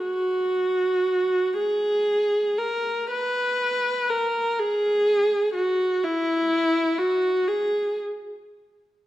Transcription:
X:1
M:6/8
L:1/8
Q:3/8=40
K:G#m
V:1 name="Viola"
F3 G2 A | B2 A G2 F | E2 F G z2 |]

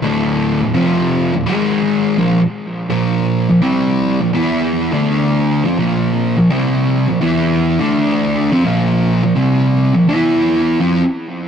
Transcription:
X:1
M:4/4
L:1/16
Q:"Swing" 1/4=84
K:Bblyd
V:1 name="Distorted electric guitar" clef=bass
[D,,A,,D,]3 [D,,A,,] [F,,C,F,]3 [D,,A,,] [^G,,^D,^G,]4 [B,,F,] z3 | [B,,F,B,]3 [B,,F,] [C,G,C]3 [B,,F,] [E,=B,E]3 [D,A,D]4 [F,C] | [B,,F,B,]3 [B,,F,] [C,G,C]3 [B,,F,] [E,=B,E]3 [D,A,D]4 [F,C] | [B,,F,B,]3 [B,,F,] [C,G,C]3 [B,,F,] [E,=B,E]4 [F,C] z3 |]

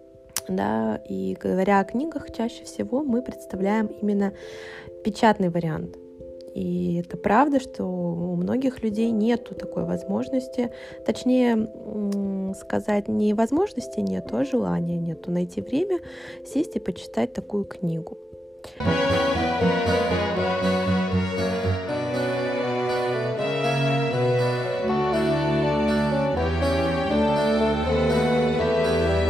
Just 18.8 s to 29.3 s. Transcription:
X:1
M:6/8
L:1/16
Q:3/8=80
K:Bm
V:1 name="Violin section"
g2 g2 g2 c2 c2 c2 | c2 c2 c2 c3 B ^A2 | d12 | e12 |
d12 | g12 | [K:Em] f6 e6 |]
V:2 name="Violin section"
c4 B2 ^A4 ^G2 | F6 z6 | B12 | e6 B6 |
A12 | c6 A6 | [K:Em] B12 |]
V:3 name="Viola section"
B2 B2 B2 B2 B2 B2 | B2 B2 B2 ^A2 A2 A2 | F12 | ^A6 F6- |
F12 | G6 A6- | [K:Em] A6 G6 |]
V:4 name="Bassoon"
C4 B,2 ^A,4 ^G,2 | F,6 z6 | D2 C4 B,4 A,2 | ^G,2 ^A,4 B,4 F,2 |
F2 E4 D4 C2 | B,2 C4 D4 A,2 | [K:Em] C2 B,4 A,4 G,2 |]
V:5 name="Harpsichord"
z2 [B,C]4 z2 [^G,B,C]4 | z2 [B,C]4 z2 [^A,C]4 | z2 [B,D]6 [B,D]4 | z2 [^A,E]4 z2 [B,D]4 |
z2 [A,D]6 [A,D]4 | z2 [CG]4 z2 [A,D]4 | [K:Em] z2 [A,B,F]4 z2 [B,E]4 |]
V:6 name="Harpsichord" clef=bass
E,,2 E,,2 E,,2 ^E,,2 E,,2 E,,2 | F,,2 F,,2 F,,2 F,,2 F,,2 F,,2 | B,,12 | C,6 B,,6 |
D,,12 | E,,6 D,,6 | [K:Em] ^D,,6 E,,6 |]
V:7 name="Cello section" clef=bass
E,,2 E,,2 E,,2 ^E,,2 E,,2 E,,2 | F,,2 F,,2 F,,2 F,,2 F,,2 F,,2 | B,,12 | C,6 B,,6 |
D,,12 | E,,6 D,,6 | [K:Em] ^D,,6 E,,6 |]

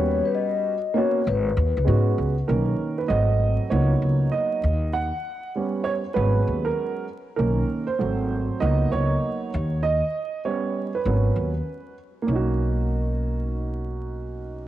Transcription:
X:1
M:4/4
L:1/16
Q:"Swing 16ths" 1/4=98
K:B
V:1 name="Vibraphone"
c B d4 c2 B6 z2 | z16 | z16 | z16 |
z16 | z16 |]
V:2 name="Upright piano"
[=G,B,CF]4 z2 [A,B,CF]2 z4 [^G,B,CF]2 z2 | A3 B d4 c4 d4 | f4 z2 c2 B3 A3 z2 | A3 =c4- c d2 ^c6 |
d4 c3 B6- B z2 | [A,CDF]16 |]
V:3 name="Upright piano"
z16 | [D,A,C]4 [F,=A,^B,]4 [F,^A,=B,D]6 z2 | z4 [=G,B,C]2 z2 [F,^G,B,C]6 z2 | [D,A,C]2 z2 [F,=A,^B,]4 [F,^A,=B,D]6 z2 |
z4 [=G,B,C]2 z2 [F,B,CA]2 z6 | z16 |]
V:4 name="Upright bass" clef=bass
D,,2 z6 G,,,2 D,, C,, G,,2 C,,2 | B,,,2 z2 G,,,4 C,,2 C,,2 z2 D,,2- | D,,2 z6 G,,,2 D,,2 z4 | B,,,2 z2 G,,,4 C,,2 C,,2 z2 D,,2- |
D,,2 z6 G,,,2 D,,2 z4 | B,,,16 |]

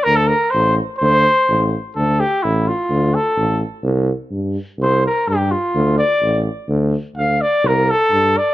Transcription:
X:1
M:2/4
L:1/16
Q:"Swing 16ths" 1/4=127
K:Dm
V:1 name="Trumpet"
B A B2 c2 z2 | c6 z2 | A2 G2 E2 F2- | F2 A4 z2 |
z8 | c2 B2 G2 F2- | F2 d4 z2 | z4 f2 d2 |
B2 A4 d2 |]
V:2 name="Tuba" clef=bass
D,,4 A,,,4 | D,,4 A,,,4 | D,,4 A,,,4 | D,,4 A,,,4 |
C,,4 G,,4 | C,,4 G,,4 | D,,4 A,,,4 | D,,4 D,,4 |
C,,4 G,,4 |]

